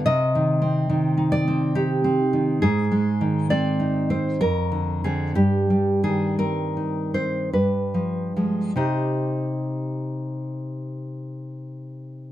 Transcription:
0.06 C3 D#5
0.35 D#3
0.62 C4
0.90 D#3
1.17 D#4
1.32 D5
1.48 C4
1.75 D#4 G4
2.04 C4
2.33 D#3
2.62 G#2 G#4
2.92 G#3
3.21 D#3
3.50 C4 D5
3.80 D#4
4.10 C4 C5
4.41 F2 A#4
4.72 D3
5.04 D3 C4 G#4
5.35 G2 G4
5.70 G3
6.04 D#3 G#4
6.39 C4 A#4
6.77 D#4
7.14 C4 C5
7.53 G2 B4
7.94 F3
8.37 F3 G#3
8.76 C3 D#4 G4 C5 D#5

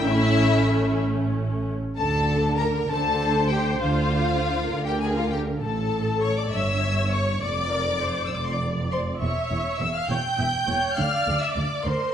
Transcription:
0.04 A1 A3 C#4 E4 E5
1.98 D2 D3 A4 A5
2.59 A#4 A#5
2.89 D2 D3 A4 C5 A5
3.50 G4 G5
3.80 D2 D3 F4 F5
4.71 D2 D3 A#4
4.86 G4 G5
5.01 G#4 G#5
5.16 F4 F5
5.31 G4 G5
5.62 A1 A2 A4 A5
6.22 C#5 C#6
6.37 D5 D6
6.52 G1 G2 C#5 E5 E6
7.12 C#5 C#6
7.42 F1 F2 D5 D6
7.72 A#4
8.02 C5
8.26 E6
8.32 F1 F2 D5 D6
8.44 C6
8.54 D6
8.91 C5 C6
9.21 E1 E2 C#5 E5 C#6
9.51 E1 E2
9.80 E1 E2 E5 E6
9.94 F5 F6
10.09 E1 E2 C#5 G5 G6
10.38 E1 E2 E5
10.68 E1 E2 C#5
10.96 D2 D3 D5 F5 F6
11.27 D2 D3
11.40 E5 E6
11.54 D2 D3 D5 D6
11.84 D2 D3 A#4 C5 C6

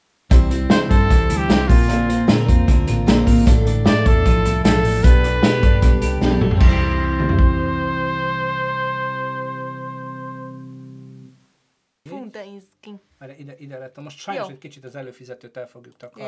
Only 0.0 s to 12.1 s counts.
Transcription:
0.30 C2 C3 E3 G3 C4 E4 C5, kick, closed hi-hat
0.50 G3 C4 E4 C5, closed hi-hat
0.70 C3 E3 G3 C4 E4 C5, snare, closed hi-hat
0.89 G2 G3 C4 E4 A4 C5, kick, closed hi-hat
1.09 C2 E3 G3 C4 E4 C5, kick, closed hi-hat
1.28 D2 G3 C4 E4 C5, closed hi-hat
1.37 G4
1.48 C2 C3 E3 G3 C4 E4 C5, snare, closed hi-hat
1.67 A#1 A#2 A#3 C4 F4 A#4, kick, open hi-hat
1.87 A#2 D3 A#3 C4 F4 A#4, closed hi-hat
2.07 A#3 C4 F4 A#4, closed hi-hat
2.27 A#2 D3 A#3 C4 F4 A#4, snare, closed hi-hat
2.47 F2 A#3 C4 F4 A#4, kick, closed hi-hat
2.67 D2 D3 A#3 C4 F4 A#4, kick, closed hi-hat
2.87 A1 A#3 C4 F4 A#4, closed hi-hat
3.06 A#1 A#2 D3 A#3 C4 F4 A#4, snare, closed hi-hat
3.26 A1 A#3 C4 F4 A#4, kick, open hi-hat
3.45 A1 A2 F3 A3 D4 E4 A4, kick, closed hi-hat
3.66 A3 D4 E4 A4, closed hi-hat
3.85 A2 F3 A3 D4 E4 A4 D5, snare, closed hi-hat
4.05 E2 A3 D4 E4 A4, kick, closed hi-hat
4.25 A1 F3 A3 D4 E4 A4, kick, closed hi-hat
4.44 C2 A3 D4 E4 A4, closed hi-hat
4.64 B1 A2 F3 A3 D4 E4 A4, snare, closed hi-hat
4.83 A1 A3 D4 E4 A4, open hi-hat
5.04 B1 B2 B3 D4 G4 A4 B4, kick, closed hi-hat
5.23 D4 A4, closed hi-hat
5.43 B2 B3 D4 G4 A4, snare, closed hi-hat
5.62 G2 D4 G4 A4, kick, closed hi-hat
5.82 B1 G3 B3 D4 G4 A4, kick, closed hi-hat
6.01 C2 D4 G4 A4, closed hi-hat
6.21 B1 B3 C4 D4 G4 A4, snare
6.31 D4, high tom
6.41 A1 A3 D4 G4 A4, mid tom
6.51 floor tom
6.57 C2 C3 E3 C5, kick, crash
6.64 G3 C4
6.69 E4 G4 C5
7.20 mid tom
7.29 floor tom
7.39 kick

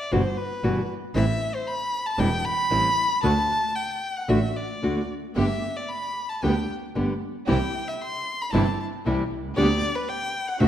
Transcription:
0.00 D5
0.12 G1 B2 E3 G3 B3 F#4 C5
0.37 B4
0.63 G1 B2 E3 G3 B3 F#4
1.14 A1 E3 G3 C4 E4 E5
1.54 C5
1.67 B5
2.06 A5
2.18 E1 E3 G3 C4 E4 G5
2.45 B5
2.70 A1 E3 G3 C4 E4
3.23 D2 D3 A3 D4 F#4 A5
3.75 G5
4.17 F#5
4.28 A1 D3 A3 D4 F#4 E5
4.56 D5
4.83 D2 D3 A3 D4 F#4
5.36 G1 D3 G3 A3 B3 G4 E5
5.76 D5
5.88 B5
6.29 A5
6.43 D2 D3 G3 A3 B3 G4 G5
6.95 G1 D3 G3 A3 B3 G4
7.47 C2 C3 E3 G3 C4 E4 G4 G5
7.88 E5
8.01 C6
8.42 B5
8.52 G1 C3 E3 G3 C4 E4 G4 A5
9.06 C2 C3 E3 G3 C4 E4 G4
9.32 C2
9.56 D2 D3 G3 B3 D4 G4 D5
9.95 B4
10.09 G5
10.47 F#5
10.60 D2 D3 A3 C4 D4 F#4 E5

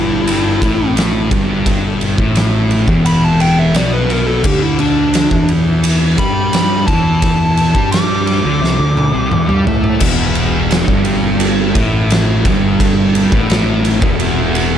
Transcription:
Already playing: G1 G2 E4
0.28 ride
0.62 A1 A2, kick, ride
0.97 snare, ride
1.31 G1 G2, kick, ride
1.66 kick, ride
2.01 ride
2.18 A1 A2, kick
2.35 snare, ride
2.71 ride
2.88 E1 E2, kick
3.06 B5, ride
3.25 A5
3.40 G5, ride
3.59 E5
3.73 B1 B2 D5, snare, ride
3.93 B4
4.10 A#4, ride
4.27 A4
4.44 D2 D3 G4, kick, crash
4.63 E4
4.79 D4, ride
5.14 snare, ride
5.31 E2 E3, kick
5.49 ride
5.84 ride
6.17 G2 G3 B5, kick, ride
6.53 snare, ride
6.87 E2 E3 A5, kick, ride
7.22 kick, ride
7.57 ride
7.75 G2 G3, kick
7.92 D6, snare, ride
8.27 D6, ride
8.43 D2 D3
8.62 C2 C3, snare
8.79 D2 D3
8.97 high tom
9.13 C2 C3
9.31 E2 E3, mid tom
9.48 G2 G3, mid tom
9.67 A2 A3, floor tom
9.84 floor tom
10.00 E1 E2, kick, crash
10.35 ride
10.71 snare, ride
10.88 G1 G2, kick
11.05 ride
11.40 ride
11.75 A1 A2, kick, ride
12.10 snare, ride
12.45 G1 G2, kick, ride
12.80 kick, ride
13.15 ride
13.32 A1 A2, kick
13.50 snare, ride
13.85 ride
14.01 E1 E2, kick
14.20 ride
14.55 ride

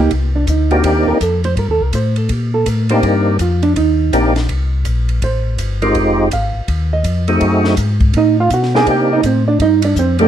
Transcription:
0.00 D#4 G4
0.11 C2, kick, ride
0.36 D4
0.47 D2 D#4, kick, hi-hat pedal, ride
0.71 A#3 C4 D4 D#4 F#4 G4, ride
0.84 D#2 G4, kick, ride
1.07 D#2 A#4
1.20 F2 A4, kick, hi-hat pedal, ride
1.44 C5, ride
1.57 G2 A#4, kick, ride
1.68 D#2 A4
1.81 C2 A#4
1.93 A2 C5, kick, hi-hat pedal, ride
2.16 A4, ride
2.29 A#2 G4, kick, ride
2.54 A4
2.66 A2 A#4, kick, hi-hat pedal, ride
2.89 A#3 C4 D4 D#4 G4 C5, ride
3.03 G2 A#4, kick, ride
3.39 F2 F4, kick, hi-hat pedal, ride
3.63 D4, ride
3.76 D#2 D#4, kick, ride
4.13 A#1 A#3 C4 D4 D#4 G4, kick, hi-hat pedal, ride
4.36 snare, ride
4.49 C2, kick, ride
4.85 A#1, kick, hi-hat pedal, ride
5.09 ride
5.22 A1 C5, kick, ride
5.58 G1, kick, hi-hat pedal, ride
5.82 G#3 C4 D#4 F4 G4 A#4, ride
5.95 F1, kick, ride
6.31 G#1 F5, kick, hi-hat pedal, ride
6.55 G#1
6.68 D#2, kick, ride
6.93 D#5
7.04 F2, kick, hi-hat pedal, ride
7.28 A3 C4 D#4 F#4 G#4, ride
7.41 F#2, kick, ride
7.64 snare
7.77 G#2, kick, hi-hat pedal, ride
8.00 kick, ride
8.14 A2 D#4, kick, ride
8.18 D#5
8.40 F4 F5
8.50 B2 F#4 F#5, kick, hi-hat pedal, ride
8.63 snare
8.74 A#3 C4 D4 D#4 G4 G#4 G#5, snare
8.86 C3 G4, kick, ride
8.91 G5
9.13 D#4 D#5
9.23 A2 C4 C5, kick, hi-hat pedal, ride
9.48 D4 D5
9.59 G2 D#4 D#5, kick, ride
9.82 D4 D5, ride
9.96 F2 C4 C5, kick, hi-hat pedal
10.19 A3 A#3 C4 D4 D#4 G4 A4, ride

